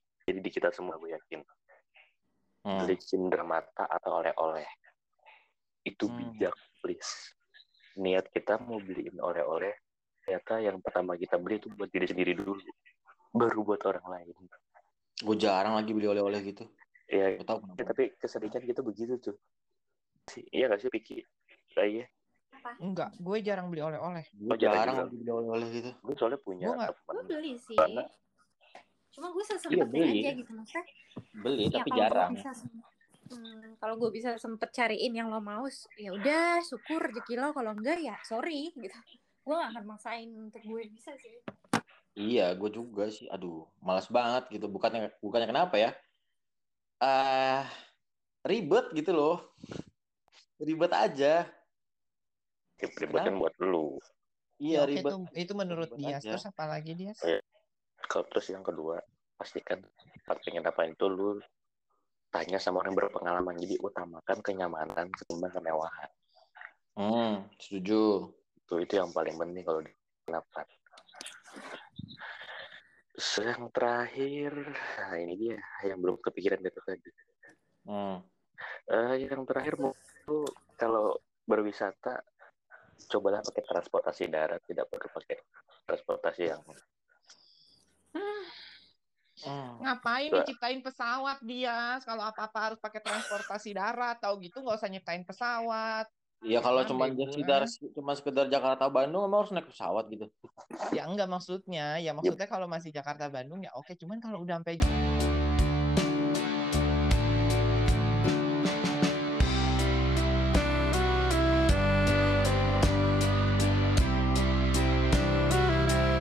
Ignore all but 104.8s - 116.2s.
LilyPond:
<<
  \new Staff \with { instrumentName = "Tonewheel organ" } { \time 6/8 \key c \lydian \tempo 4. = 52 r2. | r2. | <e'' c'''>2. | <d'' b''>2. |
<e'' c'''>2. | }
  \new Staff \with { instrumentName = "Tonewheel organ" } { \clef bass \time 6/8 \key c \lydian r2. | r2. | g2.~ | g2.~ |
g2. | }
  \new Staff \with { instrumentName = "Tenor saxophone" } { \time 6/8 \key c \lydian r2. | r2. | r4. d'8 fis'8 e'8 | d'4 c'8 d'4 r8 |
r4. d'8 fis'16 e'16 e'8 | }
  \new Staff \with { instrumentName = "Steel-string acoustic guitar" } { \time 6/8 \key c \lydian <d e a d' fis' d''>8 <a d' fis' d''>8 <a d' fis' d''>8 <d e a d' fis' d''>8 <a d' fis' d''>8 <a d' fis' d''>8 | <d e a d' fis' d''>8 <a d' fis' d''>8 <a d' fis' d''>8 <d e a d' fis' d''>8 <a d' fis' d''>8 <a d' fis' d''>8 | <c g c' e' g'>8 <c' e' g'>8 <g c' e' g'>8 <c g c' e' g'>8 <g c' e'>8 <c' e' g'>8 | <g, d g b d' g'>8 <g b d' g'>8 <g d' g'>8 <g, d g b d' g'>8 <g b d' g'>8 <g b d' g'>8 |
<c g c' e' g'>8 <c' e' g'>8 <g c' e' g'>8 <c g c' e' g'>8 <g c' e' g'>8 <c' e' g'>8 | }
  \new Staff \with { instrumentName = "Overdriven electric guitar" } { \time 6/8 \key c \lydian <d d' fis' a'>2 <d d' fis' a'>4 | <d d' fis' a'>2 <d d' fis' a'>4 | c8 g8 e'8 e8 g8 e'8 | g,8 b8 d'8 g8 b8 d'8 |
c8 g8 c'8 e8 g8 c'8 | }
  \new Staff \with { instrumentName = "Picked electric bass" } { \clef bass \time 6/8 \key c \lydian d,4 d,8 r4 d,8 | a,,4 a,,8 r4. | c,4. c,4. | g,,8 g,,4 g,,4. |
c,4. c,4. | }
  \new DrumStaff \with { instrumentName = "Drums" } \drummode { \time 6/8 <hh bd>8 hh8 <hh bd>8 <hh sn>8 hh8 hh8 | <hh bd>8 hh8 <hh bd>8 sn8 sn16 sn16 sn8 | <cymc bd>8 hh8 hh8 <hh bd sn>8 hh8 hh8 | <hh bd>8 hh8 hh8 <hh bd sn>8 hh8 hh8 |
<hh bd>8 hh8 hh8 <hh bd sn>8 hh8 hh8 | }
>>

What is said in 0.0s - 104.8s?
jadi di kita semua gue yakin Hmm. beli cindera mata atau oleh-oleh itu Hmm. bijak please niat kita mau beliin oleh-oleh ternyata yang pertama kita beli itu buat diri sendiri dulu baru buat orang lain Gue jarang lagi beli oleh-oleh gitu. ya, Gak tau ya, tapi keseringan kita begitu tuh Si- iya gak sih Piki Nah, iya Enggak, gue jarang beli oleh-oleh. Gue Oh, jarang lagi beli oleh-oleh gitu. gue soalnya punya gue beli sih Karena- cuma gue sesempatnya beli. aja gitu maksudnya Beli ya tapi jarang. bisa hmm, kalau gue bisa sempet cariin yang lo mau ya udah syukur rezeki lo kalau enggak ya sorry gitu gue gak akan maksain untuk gue bisa sih Iya, gue juga sih. Aduh, malas banget gitu. Bukannya bukannya kenapa ya? Ah, ribet gitu loh. Ribet aja. ribet kan buat lu Iya, Ya, oke, ribet. itu, itu menurut Ribet dia. aja. Terus apa lagi dia? kalau terus yang kedua pastikan saat pengen apa itu lu tanya sama orang yang berpengalaman jadi utamakan kenyamanan ketimbang kemewahan Hmm, setuju. itu itu yang paling penting kalau di kenapa Terus yang terakhir nah ini dia yang belum kepikiran dari tadi Hmm. Eh, yang terakhir mau tuh kalau berwisata cobalah pakai transportasi darat tidak perlu pakai transportasi yang Hmm. Ngapain Bah. diciptain pesawat dia? Kalau apa-apa harus pakai transportasi darat, tahu gitu nggak usah nyiptain pesawat. Iya kalau cuma sekedar cuma sekedar Jakarta Bandung emang harus naik pesawat gitu. Ya enggak maksudnya, ya maksudnya kalau masih Jakarta Bandung ya oke, cuman kalau udah sampai